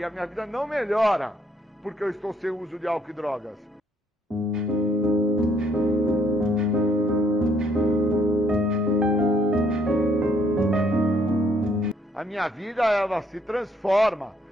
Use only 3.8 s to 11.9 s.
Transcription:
4.30 4.66 G#2 soft
4.68 5.00 G#3 soft
4.68 5.00 C4 soft
4.68 5.00 D#4 soft
5.03 5.34 G#3 soft
5.03 5.35 C4 soft
5.03 5.35 D#4 soft
5.38 5.72 D#2 soft
5.73 6.04 G#3 soft
5.73 6.04 C4 soft
5.73 6.05 D#4 soft
6.07 6.37 G#3 soft
6.07 6.37 C4 soft
6.07 6.37 D#4 soft
6.40 6.73 G#2 soft
6.73 7.04 G#3 soft
6.73 7.04 C4 soft
6.73 7.05 D#4 soft
7.09 7.38 G#3 soft
7.09 7.38 C4 soft
7.09 7.38 D#4 soft
7.40 7.72 D#2 soft
7.75 8.07 G#3 soft
7.75 8.07 C4 soft
7.75 8.07 D#4 soft
8.11 8.45 G#3 soft
8.11 8.45 C4 soft
8.11 8.45 D#4 soft
8.49 8.84 G#2 soft
8.49 9.02 D#5 soft
8.86 9.17 G#3 soft
8.86 9.17 C4 soft
8.86 9.17 D#4 soft
9.02 9.19 G5 soft
9.18 9.49 G#3 soft
9.18 9.50 C4 soft
9.18 9.50 D#4 soft
9.18 9.52 F5 soft
9.53 9.86 D#2 soft
9.53 9.86 D#5 soft
9.87 10.19 G#3 soft
9.87 10.19 C4 soft
9.87 10.20 D#4 soft
9.87 10.22 C#5 medium
10.22 10.53 G#3 soft
10.22 10.54 C4 soft
10.22 10.54 D#4 soft
10.22 10.57 C5 soft
10.57 10.90 G2 soft
10.57 10.73 C#5 soft
10.73 11.92 D#5 medium
10.91 11.23 A#3 soft
10.91 11.23 C#4 soft
10.91 11.24 D#4 soft
11.27 11.58 A#3 soft
11.27 11.58 C#4 soft
11.27 11.59 D#4 soft
11.62 11.92 G#2 soft

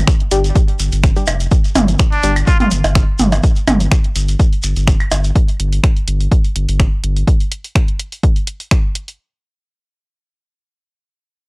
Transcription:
0.07 finger snap medium
0.07 kick loud
0.07 closed hi-hat soft
0.07 shekere medium
0.20 closed hi-hat soft
0.31 0.51 G1 medium
0.31 0.39 G3 loud
0.31 0.39 D4 medium
0.31 0.39 G4 loud
0.31 closed hi-hat loud
0.31 shekere medium
0.44 closed hi-hat soft
0.44 shekere soft
0.56 kick loud
0.56 closed hi-hat medium
0.56 shekere medium
0.68 closed hi-hat soft
0.79 0.90 G1 medium
0.79 closed hi-hat loud
0.79 shekere medium
0.92 1.11 G1 loud
0.92 closed hi-hat soft
0.92 shekere soft
1.03 finger snap medium
1.03 kick loud
1.03 closed hi-hat soft
1.03 shekere medium
1.16 1.23 G3 medium
1.16 1.23 D4 medium
1.16 1.23 G4 medium
1.16 closed hi-hat soft
1.16 shekere soft
1.27 1.47 F1 loud
1.27 closed hi-hat loud
1.27 percussion blips medium
1.27 claves medium
1.27 shekere loud
1.40 closed hi-hat soft
1.40 shekere soft
1.51 kick loud
1.51 closed hi-hat medium
1.51 shekere medium
1.64 closed hi-hat soft
1.64 shekere soft
1.76 1.95 G1 loud
1.76 closed hi-hat medium
1.76 mid tom medium
1.76 percussion blips medium
1.76 shekere medium
1.88 closed hi-hat soft
1.88 shekere soft
1.99 finger snap medium
1.99 kick loud
1.99 closed hi-hat soft
1.99 shekere medium
2.12 2.34 D4 medium
2.12 closed hi-hat soft
2.23 2.43 G1 medium
2.23 2.31 G3 loud
2.23 2.31 D4 medium
2.23 2.31 G4 loud
2.23 closed hi-hat loud
2.23 shekere medium
2.36 closed hi-hat soft
2.36 claves medium
2.36 shekere soft
2.47 2.56 F4 medium
2.47 kick loud
2.47 closed hi-hat soft
2.47 shekere medium
2.60 2.67 F4 medium
2.60 closed hi-hat soft
2.60 mid tom medium
2.71 2.82 G1 medium
2.71 closed hi-hat loud
2.71 shekere medium
2.84 3.03 G1 loud
2.84 closed hi-hat soft
2.84 percussion blips medium
2.84 shekere soft
2.95 finger snap medium
2.95 kick loud
2.95 closed hi-hat medium
2.95 shekere medium
3.19 3.39 G1 loud
3.19 closed hi-hat medium
3.19 mid tom medium
3.19 shekere medium
3.32 closed hi-hat soft
3.32 percussion blips medium
3.32 shekere soft
3.43 kick loud
3.43 closed hi-hat medium
3.43 shekere soft
3.55 closed hi-hat soft
3.55 shekere soft
3.67 3.87 G1 loud
3.67 closed hi-hat medium
3.67 mid tom medium
3.67 percussion blips medium
3.67 claves medium
3.67 shekere medium
3.80 closed hi-hat soft
3.80 shekere soft
3.91 finger snap medium
3.91 kick loud
3.91 closed hi-hat medium
3.91 shekere medium
4.04 closed hi-hat soft
4.15 4.35 G1 medium
4.15 closed hi-hat medium
4.15 shekere medium
4.28 closed hi-hat soft
4.28 shekere soft
4.40 kick loud
4.40 closed hi-hat medium
4.40 shekere medium
4.53 closed hi-hat soft
4.63 4.74 G1 medium
4.63 closed hi-hat medium
4.63 shekere medium
4.76 4.95 G1 loud
4.76 closed hi-hat soft
4.76 shekere soft
4.87 finger snap medium
4.87 kick loud
4.87 closed hi-hat medium
4.87 shekere medium
5.00 closed hi-hat soft
5.00 claves medium
5.11 5.31 G1 medium
5.11 closed hi-hat loud
5.11 percussion blips medium
5.11 shekere medium
5.24 closed hi-hat soft
5.24 shekere soft
5.35 kick loud
5.35 closed hi-hat medium
5.48 closed hi-hat soft
5.59 5.79 G1 loud
5.59 closed hi-hat medium
5.72 closed hi-hat soft
5.83 finger snap medium
5.83 kick loud
5.83 closed hi-hat medium
5.96 closed hi-hat soft
6.07 6.27 G1 medium
6.07 closed hi-hat medium
6.20 closed hi-hat soft
6.32 kick loud
6.32 closed hi-hat medium
6.44 closed hi-hat soft
6.55 6.66 G1 medium
6.55 closed hi-hat medium
6.68 6.87 G1 loud
6.68 closed hi-hat soft
6.79 finger snap medium
6.79 kick loud
6.79 closed hi-hat medium
7.03 7.23 G1 medium
7.03 closed hi-hat medium
7.16 closed hi-hat soft
7.27 kick loud
7.27 closed hi-hat medium
7.40 closed hi-hat soft
7.52 closed hi-hat medium
7.64 closed hi-hat soft
7.75 finger snap medium
7.75 kick loud
7.75 closed hi-hat medium
7.88 closed hi-hat soft
8.00 closed hi-hat medium
8.12 closed hi-hat soft
8.23 kick loud
8.23 closed hi-hat medium
8.36 closed hi-hat soft
8.47 closed hi-hat medium
8.60 closed hi-hat soft
8.71 finger snap medium
8.71 kick loud
8.71 closed hi-hat medium
8.95 closed hi-hat medium
9.08 closed hi-hat soft

